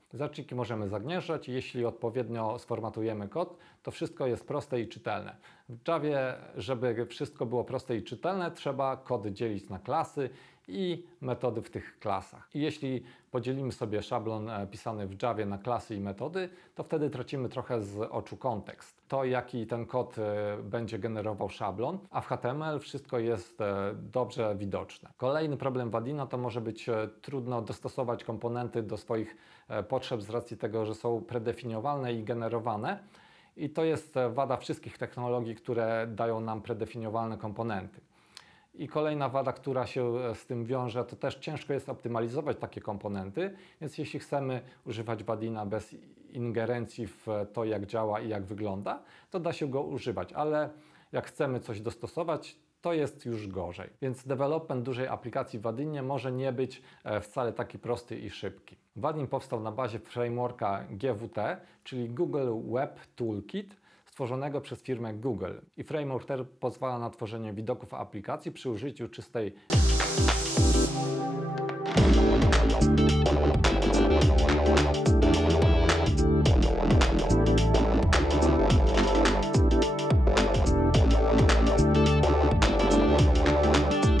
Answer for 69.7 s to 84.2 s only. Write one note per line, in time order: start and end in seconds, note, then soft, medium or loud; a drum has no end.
69.70 71.95 C#3 medium
69.70 71.93 E3 medium
69.70 70.85 E4 medium
69.70 71.94 G4 medium
69.70 70.85 A4 medium
69.70 70.85 D5 medium
69.70 kick loud
69.70 closed hi-hat medium
69.70 riser medium
69.89 closed hi-hat medium
70.01 clap medium
70.17 70.29 B3 medium
70.17 70.29 D4 medium
70.17 70.29 E4 medium
70.17 70.29 G4 medium
70.17 kick medium
70.17 closed hi-hat soft
70.29 clap loud
70.29 closed hi-hat medium
70.45 closed hi-hat medium
70.57 70.71 B3 medium
70.57 70.71 D4 medium
70.57 70.71 E4 medium
70.57 70.71 G4 loud
70.57 kick loud
70.74 70.85 B3 loud
70.74 70.85 D4 medium
70.74 70.85 E4 medium
70.74 70.85 G4 loud
70.74 closed hi-hat soft
71.58 high tom medium
71.69 mid tom medium
71.86 snare soft
71.89 snare soft
71.91 snare soft
71.94 72.79 A1 loud
71.94 snare medium
71.97 76.42 D3 medium
71.97 72.35 A3 loud
71.97 76.42 A3 medium
71.97 72.35 D4 medium
71.97 72.35 E4 loud
71.97 72.35 G4 loud
71.97 76.42 G4 medium
71.97 kick loud
71.97 snare medium
71.97 closed hi-hat medium
71.97 crash loud
71.97 impact medium
72.01 snare medium
72.05 snare medium
72.09 snare medium
72.13 closed hi-hat medium
72.42 72.53 A3 medium
72.42 72.53 D4 medium
72.42 72.53 E4 medium
72.42 72.53 G4 medium
72.42 kick loud
72.42 cross-stick soft
72.42 closed hi-hat soft
72.53 clap loud
72.53 closed hi-hat medium
72.65 84.20 A4 loud
72.70 closed hi-hat medium
72.81 73.23 D2 loud
72.81 72.96 A3 medium
72.81 72.96 D4 medium
72.81 72.96 E4 medium
72.81 72.96 G4 loud
72.81 shaker medium
72.98 73.09 A3 medium
72.98 73.09 D4 medium
72.98 73.09 E4 medium
72.98 73.09 G4 loud
72.98 73.05 A4 medium
72.98 closed hi-hat soft
73.09 73.20 A4 medium
73.09 closed hi-hat medium
73.26 73.51 D2 loud
73.26 closed hi-hat medium
73.54 73.64 A1 loud
73.54 kick medium
73.65 74.07 G1 medium
73.65 73.76 E4 medium
73.65 clap loud
73.65 closed hi-hat medium
73.82 73.90 E4 medium
73.82 closed hi-hat medium
73.93 74.17 A3 medium
73.93 74.04 D4 medium
73.93 74.17 D4 medium
73.93 74.17 E4 medium
73.93 74.17 G4 loud
73.93 84.20 D5 medium
73.93 shaker medium
74.10 74.91 D2 loud
74.10 74.17 D4 medium
74.21 kick loud
74.21 closed hi-hat medium
74.38 closed hi-hat medium
74.49 clap medium
74.66 74.78 A3 medium
74.66 74.78 D4 medium
74.66 74.78 E4 medium
74.66 74.78 G4 loud
74.66 cross-stick soft
74.66 closed hi-hat soft
74.78 clap loud
74.78 closed hi-hat medium
74.94 closed hi-hat medium
75.06 75.20 A3 medium
75.06 75.20 D4 medium
75.06 75.20 E4 medium
75.06 75.20 G4 loud
75.06 kick loud
75.06 shaker medium
75.22 76.04 E2 medium
75.22 75.34 A3 loud
75.22 75.46 D4 medium
75.22 75.34 D4 medium
75.22 75.34 E4 medium
75.22 75.34 G4 loud
75.22 closed hi-hat soft
75.34 closed hi-hat medium
75.50 closed hi-hat medium
75.62 76.06 E4 loud
75.62 kick loud
75.90 clap loud
75.90 closed hi-hat medium
76.06 76.44 D2 medium
76.06 kick medium
76.06 closed hi-hat medium
76.18 76.41 A3 medium
76.18 76.41 D4 medium
76.18 76.41 E4 medium
76.18 76.41 G4 loud
76.18 shaker medium
76.45 77.28 E1 medium
76.45 84.20 D3 medium
76.45 80.91 G3 medium
76.45 80.91 E4 loud
76.45 kick loud
76.45 closed hi-hat medium
76.62 closed hi-hat medium
76.90 77.02 B3 medium
76.90 77.02 D4 medium
76.90 77.02 E4 medium
76.90 77.02 G4 medium
76.90 kick loud
76.90 cross-stick soft
76.90 closed hi-hat soft
77.02 clap loud
77.02 closed hi-hat medium
77.19 closed hi-hat medium
77.30 77.72 A1 loud
77.30 77.44 B3 medium
77.30 77.44 D4 medium
77.30 77.44 E4 medium
77.30 77.44 G4 loud
77.30 shaker medium
77.46 77.58 B3 loud
77.46 77.58 D4 medium
77.46 77.58 E4 medium
77.46 77.58 G4 loud
77.46 closed hi-hat soft
77.58 closed hi-hat medium
77.74 78.00 A1 loud
77.74 closed hi-hat medium
78.02 78.12 E1 loud
78.02 kick medium
78.13 78.56 D2 medium
78.13 clap loud
78.13 closed hi-hat medium
78.31 closed hi-hat medium
78.42 78.65 B3 medium
78.42 78.65 D4 medium
78.42 78.65 E4 medium
78.42 78.65 G4 loud
78.42 shaker medium
78.58 79.40 G1 loud
78.70 kick loud
78.70 closed hi-hat medium
78.87 closed hi-hat soft
78.89 closed hi-hat soft
78.94 clap medium
78.94 closed hi-hat soft
78.98 closed hi-hat soft
79.03 closed hi-hat soft
79.07 closed hi-hat soft
79.15 79.26 B3 medium
79.15 79.26 D4 medium
79.15 79.26 E4 medium
79.15 79.26 G4 medium
79.15 cross-stick soft
79.15 closed hi-hat soft
79.26 clap loud
79.26 closed hi-hat medium
79.43 closed hi-hat medium
79.54 79.69 B3 medium
79.54 79.69 D4 medium
79.54 79.69 E4 medium
79.54 79.69 G4 loud
79.54 kick loud
79.54 shaker medium
79.71 79.82 B3 medium
79.71 79.82 D4 medium
79.71 79.82 E4 medium
79.71 79.82 G4 loud
79.71 closed hi-hat soft
79.82 closed hi-hat medium
79.99 closed hi-hat medium
80.10 kick loud
80.27 80.65 G1 loud
80.38 clap loud
80.38 closed hi-hat medium
80.54 kick medium
80.54 closed hi-hat medium
80.66 80.93 E1 medium
80.66 80.90 B3 medium
80.66 80.90 D4 medium
80.66 80.90 E4 medium
80.66 80.90 G4 loud
80.66 shaker medium
80.94 81.77 A1 medium
80.94 83.17 A3 medium
80.94 84.20 G4 medium
80.94 kick loud
80.94 closed hi-hat medium
81.11 closed hi-hat medium
81.38 81.51 A3 medium
81.38 81.51 D4 medium
81.38 81.51 E4 medium
81.38 81.51 G4 medium
81.38 kick loud
81.38 cross-stick soft
81.38 closed hi-hat soft
81.50 clap loud
81.50 closed hi-hat medium
81.67 closed hi-hat medium
81.78 82.20 D2 loud
81.78 81.93 A3 medium
81.78 81.93 D4 medium
81.78 81.93 E4 medium
81.78 81.93 G4 loud
81.78 shaker medium
81.95 82.07 A3 medium
81.95 82.07 D4 medium
81.95 82.07 E4 medium
81.95 82.07 G4 loud
81.95 82.03 A4 medium
81.95 closed hi-hat soft
82.06 82.17 A4 medium
82.06 closed hi-hat medium
82.23 82.49 D2 loud
82.23 closed hi-hat soft
82.51 82.61 A1 loud
82.51 kick medium
82.62 83.05 G1 loud
82.62 82.73 E4 medium
82.62 clap loud
82.62 closed hi-hat medium
82.79 82.87 E4 medium
82.79 closed hi-hat medium
82.90 83.14 A3 medium
82.90 83.15 D4 medium
82.90 83.14 D4 medium
82.90 83.14 E4 medium
82.90 83.14 G4 loud
82.90 shaker medium
83.07 83.89 D2 loud
83.19 84.20 G3 medium
83.19 kick loud
83.19 closed hi-hat medium
83.35 closed hi-hat medium
83.47 clap medium
83.63 83.75 A3 medium
83.63 83.75 D4 medium
83.63 83.75 E4 medium
83.63 83.75 G4 medium
83.63 cross-stick soft
83.63 closed hi-hat soft
83.75 clap loud
83.75 closed hi-hat medium
83.91 84.15 D4 loud
83.91 closed hi-hat medium
84.03 84.17 A3 medium
84.03 84.17 D4 medium
84.03 84.17 E4 medium
84.03 84.17 G4 loud
84.03 kick loud
84.03 shaker medium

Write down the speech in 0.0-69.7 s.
Zaczniki możemy zagnieżdżać jeśli odpowiednio sformatujemy kod, to wszystko jest proste i czytelne. W Javie, żeby wszystko było proste i czytelne, trzeba kod dzielić na klasy i metody w tych klasach. I jeśli podzielimy sobie szablon e, pisany w Javie na klasy i metody, to wtedy tracimy trochę z oczu kontekst. To, jaki ten kod e, będzie generował szablon, a w HTML wszystko jest e, dobrze widoczne. Kolejny problem Wadina to może być trudno dostosować komponenty do swoich potrzeb z racji tego, że są predefiniowalne i generowane. I to jest wada wszystkich technologii, które dają nam predefiniowalne komponenty. I kolejna wada, która się z tym wiąże, to też ciężko jest optymalizować takie komponenty, więc jeśli chcemy używać Wadina bez ingerencji w to, jak działa i jak wygląda, to da się go używać, ale jak chcemy coś dostosować, to jest już gorzej. Więc development dużej aplikacji w Wadinie może nie być e, wcale taki prosty i szybki. Wadin powstał na bazie frameworka GWT, czyli Google Web Toolkit, stworzonego przez firmę Google. I framework ten pozwala na tworzenie widoków aplikacji przy użyciu czystej